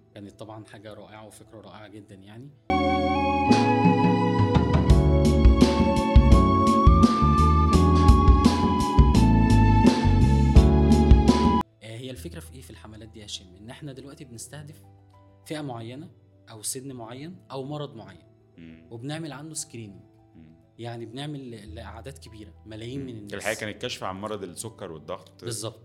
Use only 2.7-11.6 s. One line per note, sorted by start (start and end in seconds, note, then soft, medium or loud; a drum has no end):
2.70 2.93 E2 medium
2.70 2.93 G#3 medium
2.70 2.93 C#4 medium
2.70 2.94 D4 medium
2.70 2.97 F#4 medium
2.70 3.46 C#5 medium
2.70 3.17 F#5 medium
2.70 3.46 C#6 medium
3.15 4.56 G#5 medium
3.47 4.34 A2 medium
3.47 4.34 B3 medium
3.47 4.35 C#4 medium
3.47 4.35 E4 medium
3.47 4.35 G#4 medium
3.47 4.88 B4 medium
3.47 4.88 B5 medium
3.47 snare medium
3.84 high tom medium
4.04 high tom medium
4.39 mid tom medium
4.55 floor tom medium
4.73 floor tom medium
4.89 5.92 D2 medium
4.89 5.76 A3 medium
4.89 5.76 C#4 medium
4.89 5.77 E4 medium
4.89 5.77 F#4 medium
4.89 6.99 C#5 medium
4.89 6.99 C#6 medium
4.89 kick loud
4.89 closed hi-hat medium
4.89 muted conga soft
4.89 low conga medium
5.25 closed hi-hat medium
5.25 muted conga soft
5.25 high conga medium
5.45 kick medium
5.61 6.28 A5 medium
5.61 snare loud
5.61 closed hi-hat medium
5.61 muted conga soft
5.80 high conga medium
5.80 low conga medium
5.96 muted fingered electric bass stroke soft
5.96 closed hi-hat medium
6.16 6.34 C#2 medium
6.16 kick medium
6.16 high conga medium
6.30 6.61 F#2 medium
6.30 7.17 A3 medium
6.30 7.18 C#4 medium
6.30 7.18 E4 medium
6.30 7.18 F#4 medium
6.30 6.89 C#6 medium
6.30 kick medium
6.30 closed hi-hat medium
6.30 low conga medium
6.67 closed hi-hat medium
6.67 muted conga soft
6.67 high conga soft
6.87 7.00 E2 medium
6.87 7.67 D6 loud
6.87 kick medium
7.03 7.72 A4 medium
7.03 7.72 A5 medium
7.03 snare medium
7.03 closed hi-hat medium
7.03 muted conga soft
7.03 high conga medium
7.22 7.35 D2 medium
7.38 7.66 D#2 medium
7.38 closed hi-hat medium
7.68 7.76 D6 medium
7.72 8.76 E2 loud
7.72 8.59 G#3 medium
7.72 8.59 C#4 medium
7.72 8.59 D4 medium
7.72 8.60 F#4 medium
7.72 9.12 G#4 medium
7.72 9.12 G#5 medium
7.72 8.48 C#6 medium
7.72 closed hi-hat medium
7.72 muted conga soft
7.72 low conga medium
7.94 snare soft
8.08 kick medium
8.08 closed hi-hat medium
8.08 muted conga soft
8.08 high conga medium
8.28 kick medium
8.44 9.17 B5 medium
8.44 snare loud
8.44 closed hi-hat medium
8.63 high conga medium
8.63 low conga medium
8.79 muted fingered electric bass stroke soft
8.79 closed hi-hat medium
8.79 muted conga soft
8.98 9.12 C#2 medium
8.98 kick medium
8.98 high conga medium
9.14 9.43 A1 medium
9.14 10.00 A3 medium
9.14 10.01 B3 medium
9.14 9.22 C4 soft
9.14 10.02 E4 medium
9.14 10.54 A4 medium
9.14 10.54 A5 medium
9.14 10.21 A5 medium
9.14 closed hi-hat medium
9.14 muted conga soft
9.14 low conga medium
9.22 10.04 C#4 medium
9.49 9.79 G#1 medium
9.49 closed hi-hat medium
9.49 high conga soft
9.84 snare loud
9.84 closed hi-hat medium
9.84 high conga medium
10.04 10.23 F#1 medium
10.21 10.50 C#2 medium
10.21 open hi-hat soft
10.21 muted conga soft
10.55 11.58 D2 medium
10.55 11.42 A3 medium
10.55 11.42 C#4 medium
10.55 11.43 E4 medium
10.55 11.43 F#4 medium
10.55 11.61 G#4 medium
10.55 11.61 G#5 medium
10.55 kick medium
10.55 closed hi-hat medium
10.55 low conga medium
10.90 closed hi-hat medium
10.90 muted conga soft
10.90 high conga medium
11.11 kick medium
11.28 11.61 B5 medium
11.28 snare loud
11.28 closed hi-hat medium
11.45 high conga medium
11.45 low conga medium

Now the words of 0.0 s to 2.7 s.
كانت طبعا حاجة رائعة وفكرة رائعة جدا يعني